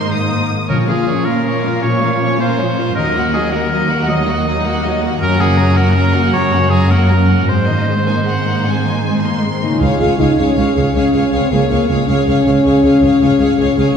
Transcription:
Already playing: cello section G#2, harp G#2 D#3 A#3 D#4 A#4, viola section A#3, violin section D#4 C6, oboe C5
0.12 harp A#4, violin section D#6
0.31 harp A#3
0.50 harp A#4
0.69 harp A#2, cello section A#2, timpani A#2, viola section F3, violin section C#4 C#5, oboe A#4
0.89 harp F3, viola section A#3, violin section F4 F5, oboe G#4
1.07 viola section F3, harp C#4, violin section C#4 C#5
1.25 viola section A#3, violin section F4 F5, oboe A#4, harp A#4
1.44 viola section F3, harp A#3, violin section C#4 C#5
1.63 viola section A#3, violin section F4 F5, harp A#4
1.81 harp A#2, viola section F3, violin section C#4 C#5, oboe C#5
2.01 harp F3, viola section A#3, violin section F4 F5
2.19 viola section F3, violin section C#4 C#5, harp C#4
2.38 viola section A#3, violin section F4 F5, harp A#4, oboe C5
2.58 viola section F3, harp A#3, violin section C#4 C#5
2.77 viola section A#3, violin section F4 F5, harp A#4
2.95 cello section D#2, harp D#3, viola section F#3, violin section D#4 D#5, oboe A#4
3.15 viola section A#3, harp D#4, violin section F#4 F#5
3.33 viola section F#3, violin section D#4 D#5, harp F#4, oboe G#4
3.52 viola section A#3, violin section F#4 F#5, oboe A#4, harp A#4
3.71 viola section F#3, harp A#3, violin section D#4 D#5
3.90 viola section A#3, violin section F#4 F#5, harp A#4
4.09 harp D#3, viola section F#3, violin section D#4 D#5, oboe D#5
4.28 viola section A#3, harp D#4, violin section F#4 F#5
4.46 viola section F#3, violin section D#4 D#5, harp F#4
4.64 viola section A#3, violin section F#4 F#5, harp A#4
4.82 viola section F#3, harp A#3, violin section D#4 D#5
5.02 viola section A#3, violin section F#4 F#5, harp A#4
5.19 cello section F#2, harp F#2, viola section F#3, violin section C#4 A#5, oboe A#4
5.38 harp C#3, viola section A#3, violin section F#4 F#5, oboe G#4
5.58 viola section F#3, violin section C#4 A#5, harp F#4
5.75 violin section F#4 F#5, oboe A#4, harp A#4
5.79 viola section A#3
5.95 viola section F#3, harp A#3, violin section C#4 A#5
6.14 viola section A#3, violin section F#4 F#5, harp A#4
6.33 harp F#2, viola section F#3, violin section C#4 A#5, oboe C#5
6.53 harp C#3, viola section A#3, violin section F#4 F#5
6.70 viola section F#3, violin section C#4 A#5, harp F#4, oboe G#4
6.90 viola section A#3, violin section F#4 F#5, oboe A#4
7.09 viola section F#3, harp A#3, violin section C#4 A#5
7.28 viola section A#3, violin section F#4 F#5, harp A#4
7.48 harp G#2, cello section G#2, viola section G#3, violin section C4 C5, oboe C5
7.67 harp D#3, viola section A#3, violin section D#4 D#5
7.86 viola section G#3, violin section C4 C5, harp D#4
8.05 viola section A#3, violin section D#4 G#5, harp A#4
8.25 viola section G#3, harp A#3, violin section C4 F#5
8.45 viola section A#3, harp A#4
8.49 violin section D#4
8.65 harp G#2, viola section G#3, violin section C4 G#5
8.84 harp D#3, viola section A#3, violin section D#4
9.03 viola section G#3, violin section C4, harp D#4
9.23 viola section A#3, violin section D#4 C6, harp A#4
9.42 viola section G#3, harp A#3, violin section C4
9.61 harp C#3 A#4, viola section A#3, french horn section D#4, violin section D#4
9.68 harp C#4
9.72 harp F4
9.77 french horn section F4, harp G#4, viola section G#4
9.81 cello section C#2, double bass section C#2, violin section C#5 F5
9.99 cello section C#2, double bass section C#2, viola section G#4, violin section C#5 F5
10.18 cello section C#2, double bass section C#2, french horn section D#4, viola section G#4, violin section C#5 F5
10.37 double bass section C#2, cello section C#2, french horn section C#4, viola section G#4, violin section C#5 F5
10.55 double bass section C#2, cello section C#2, viola section G#4, violin section C#5 F5
10.75 cello section C#2, double bass section C#2, viola section G#4, violin section C#5 F5
10.94 double bass section C#2, cello section C#2, french horn section C#4, viola section G#4, violin section C#5 F5
11.12 double bass section C#2, cello section C#2, viola section G#4, violin section C#5 F5
11.31 double bass section C#2, cello section C#2, french horn section C4, viola section G#4, violin section C#5 F5
11.50 double bass section C#2, cello section C#2, french horn section A#3, viola section G#4, violin section C#5 F5
11.69 double bass section C#2, cello section C#2, viola section G#4, violin section C#5 F5
11.88 cello section C#2, double bass section C#2, french horn section G#3, viola section G#4, violin section C#5 F5
12.07 cello section C#2, double bass section C#2, french horn section C#4, viola section G#4, violin section C#5 F5
12.28 double bass section C#2, cello section C#2, viola section G#4, violin section C#5 F5
12.46 cello section C#2, double bass section C#2, viola section G#4, violin section C#5 F5
12.64 cello section C#2, double bass section C#2, viola section G#4, violin section C#5 F5
12.83 double bass section C#2, cello section C#2, viola section G#4, violin section C#5 F5
13.02 double bass section C#2, cello section C#2, viola section G#4, violin section C#5 F5
13.21 cello section C#2, double bass section C#2, viola section G#4, violin section C#5 F5
13.39 double bass section C#2, cello section C#2, viola section G#4, violin section C#5 F5
13.58 double bass section C#2, cello section C#2, viola section G#4, violin section C#5 F5
13.76 double bass section C#2, cello section C#2, viola section G#4, violin section C#5 F5

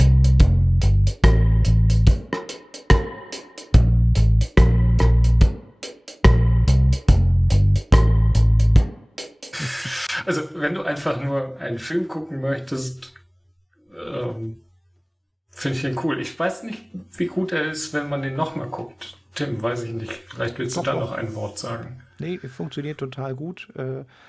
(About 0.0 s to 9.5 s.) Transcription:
0.00 fingered electric bass C2, closed hi-hat
0.24 closed hi-hat
0.40 fingered electric bass F1, kick, closed hi-hat
0.82 fingered electric bass G1, closed hi-hat
1.07 closed hi-hat
1.24 fingered electric bass A1, kick, cross-stick, closed hi-hat
1.65 fingered electric bass A1, closed hi-hat
1.90 closed hi-hat
2.07 kick, closed hi-hat
2.33 cross-stick
2.49 closed hi-hat
2.74 closed hi-hat
2.90 kick, cross-stick, closed hi-hat
3.32 closed hi-hat
3.58 closed hi-hat
3.74 fingered electric bass A#1, kick, closed hi-hat
4.15 fingered electric bass A1, closed hi-hat
4.41 closed hi-hat
4.57 fingered electric bass A#1, kick, cross-stick, closed hi-hat
4.99 fingered electric bass A#1, cross-stick, closed hi-hat
5.24 closed hi-hat
5.41 kick, closed hi-hat
5.83 closed hi-hat
6.08 closed hi-hat
6.24 fingered electric bass A#1, kick, cross-stick, closed hi-hat
6.67 fingered electric bass C2, closed hi-hat
6.93 closed hi-hat
7.08 fingered electric bass F1, kick, closed hi-hat
7.50 fingered electric bass G1, closed hi-hat
7.76 closed hi-hat
7.92 fingered electric bass A1, kick, cross-stick, closed hi-hat
8.35 fingered electric bass A1, closed hi-hat
8.60 closed hi-hat
8.76 kick, closed hi-hat
9.18 closed hi-hat
9.43 closed hi-hat

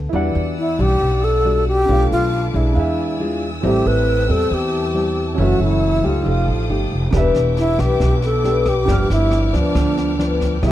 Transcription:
Already playing: nylon-string guitar D3, grand piano A5
0.09 upright bass E2, nylon-string guitar E3, grand piano E4, string section D5 F#5
0.13 nylon-string guitar G3 D4 F#4, grand piano D5 F#5, string section E6
0.35 upright bass E2
0.58 alto flute E4
0.79 upright bass B1, nylon-string guitar G3 D4, alto flute G4
1.00 upright bass B1, nylon-string guitar B2
1.24 alto flute A4
1.45 nylon-string guitar G3 D4 F#4
1.68 alto flute G4
1.85 upright bass B1, nylon-string guitar B2 A3 D4, grand piano D4 A4, string section B4 F5 A5 D6
1.89 nylon-string guitar F4, grand piano B4 F5
2.11 upright bass B1, alto flute F4
2.54 upright bass B1, nylon-string guitar G#3 D4, alto flute E4
2.73 upright bass E2, nylon-string guitar E3, grand piano D4 F5, string section D5 G#5 E6
2.77 grand piano G#4 E5
3.20 nylon-string guitar G#3 D4 F4
3.61 upright bass A1, nylon-string guitar A2 G3 C4 E4, grand piano C4 G4 A4, string section C4 G5 A5
3.66 alto flute G4, grand piano E5
3.86 upright bass A1, alto flute B4
4.28 upright bass E2, nylon-string guitar G3 C4 E4, alto flute A4
4.50 upright bass E2, nylon-string guitar E3, alto flute G4
4.94 nylon-string guitar G3 C4 E4
5.34 upright bass F#1, grand piano C#4 F#4, string section C#5 F#5 E6
5.38 nylon-string guitar F#2 E3 A3 C#4, alto flute F#4, grand piano A4 E5
5.60 upright bass F#1, alto flute E4
6.03 upright bass C#2, nylon-string guitar A3 D#4 G4, alto flute F4
6.23 upright bass F1, nylon-string guitar F3, grand piano D#4 G4 A4, string section A4 F5 G5 D#6
6.28 grand piano F5
6.48 upright bass A1
6.70 upright bass G1, nylon-string guitar A3 D#4 G4
6.91 upright bass F1
7.11 upright bass E1, nylon-string guitar E3 B3 D4 G4, string section B3 E5 D6, grand piano D4 G4 B4, kick, cross-stick, snare
7.17 grand piano E5
7.34 upright bass E1, snare
7.57 alto flute E4, snare
7.78 upright bass B1, nylon-string guitar B3 D4 G4, alto flute G4, kick, cross-stick, snare
8.00 upright bass B1, nylon-string guitar B2, kick, snare
8.22 alto flute A4, snare
8.44 nylon-string guitar B3 D4 G4, snare
8.66 alto flute G4, kick, cross-stick, snare
8.85 upright bass G1, nylon-string guitar G2 F3 B3 D4, grand piano D4 G4, string section F6, kick, snare
8.89 grand piano B4 F6
9.10 upright bass G1, alto flute E4, snare
9.31 cross-stick, snare
9.53 upright bass D2, nylon-string guitar F3 B3 D4, kick, snare
9.57 alto flute D4
9.75 upright bass D2, nylon-string guitar D3, kick, cross-stick, snare
9.97 snare
10.19 nylon-string guitar F3 B3 D4, snare
10.41 kick, snare
10.62 upright bass C2, nylon-string guitar C3 G3 B3 E4, grand piano G4 B4 E5, alto flute G4, string section E5 E6, kick, cross-stick, snare

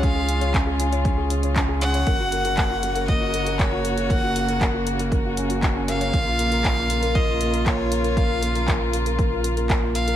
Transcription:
Already playing: sub bass C#2, string quartet C#3 G#3 F4, grand piano C#4 G#4 C#5
0.03 grand piano C#4, violin F5, kick, closed hi-hat
0.16 grand piano G#4
0.28 grand piano C#4, closed hi-hat
0.41 grand piano C#5, closed hi-hat
0.54 grand piano C#4, kick, clap, closed hi-hat
0.67 grand piano G#4
0.80 grand piano C#4, closed hi-hat
0.92 grand piano C#5, closed hi-hat
1.05 grand piano C#4, kick, closed hi-hat
1.18 grand piano G#4
1.30 grand piano C#4, closed hi-hat
1.43 grand piano C#5, closed hi-hat
1.56 grand piano C#4, kick, clap, closed hi-hat
1.69 grand piano G#4
1.81 grand piano C#4, violin F#5, closed hi-hat
1.94 grand piano C#5, closed hi-hat
2.07 sub bass F#1, string quartet A#3 F#4, grand piano A#3, kick, closed hi-hat
2.20 grand piano F#4
2.32 grand piano A#3, closed hi-hat
2.45 grand piano A#4, closed hi-hat
2.57 grand piano A#3, kick, clap, closed hi-hat
2.70 grand piano F#4
2.83 grand piano A#3, closed hi-hat
2.96 grand piano A#4, closed hi-hat
3.08 grand piano A#3, violin D#5, kick, closed hi-hat
3.21 grand piano F#4
3.34 grand piano A#3, closed hi-hat
3.46 grand piano A#4, closed hi-hat
3.59 grand piano A#3, violin C#5, kick, clap, closed hi-hat
3.72 grand piano F#4
3.85 grand piano A#3, closed hi-hat
3.98 grand piano A#4, closed hi-hat
4.10 grand piano A#3, violin F#5, kick, closed hi-hat
4.23 grand piano F#4
4.36 grand piano A#3, closed hi-hat
4.48 grand piano A#4, closed hi-hat
4.61 grand piano A#3, kick, clap, closed hi-hat
4.74 grand piano F#4
4.87 grand piano A#3, closed hi-hat
4.99 grand piano A#4, closed hi-hat
5.12 grand piano A#3, kick, closed hi-hat
5.25 grand piano F#4
5.37 grand piano C#4, closed hi-hat
5.50 grand piano F#4, closed hi-hat
5.62 grand piano F#4, kick, clap, closed hi-hat
5.75 grand piano C#4
5.88 grand piano A#3, violin F5, closed hi-hat
6.01 grand piano C#5, closed hi-hat
6.13 sub bass A#1, grand piano A#3, string quartet F4, kick, closed hi-hat
6.26 grand piano F4
6.39 grand piano A#3, closed hi-hat
6.51 grand piano A#4, closed hi-hat
6.64 grand piano A#3, kick, clap, closed hi-hat
6.77 grand piano F4
6.90 grand piano A#3, closed hi-hat
7.02 grand piano A#4, closed hi-hat
7.15 grand piano A#3, violin D#5, kick, closed hi-hat
7.28 grand piano F4
7.40 grand piano A#3, closed hi-hat
7.53 grand piano A#4, closed hi-hat
7.65 grand piano A#3, violin C#5, kick, clap, closed hi-hat
7.78 grand piano F4
7.91 grand piano A#3, closed hi-hat
8.04 grand piano A#4, closed hi-hat
8.17 grand piano A#3, violin F5, kick, closed hi-hat
8.30 grand piano F4
8.43 grand piano A#3, closed hi-hat
8.55 grand piano A#4, closed hi-hat
8.68 grand piano A#3, kick, clap, closed hi-hat
8.81 grand piano F4
8.93 grand piano A#3, closed hi-hat
9.06 grand piano A#4, closed hi-hat
9.18 grand piano A#3, kick, closed hi-hat
9.31 grand piano F4
9.44 grand piano A#3, closed hi-hat
9.57 grand piano A#4, closed hi-hat
9.69 grand piano A#3, kick, clap, closed hi-hat
9.82 grand piano F4
9.95 grand piano A#3, violin F5, closed hi-hat
10.08 grand piano A#4, closed hi-hat

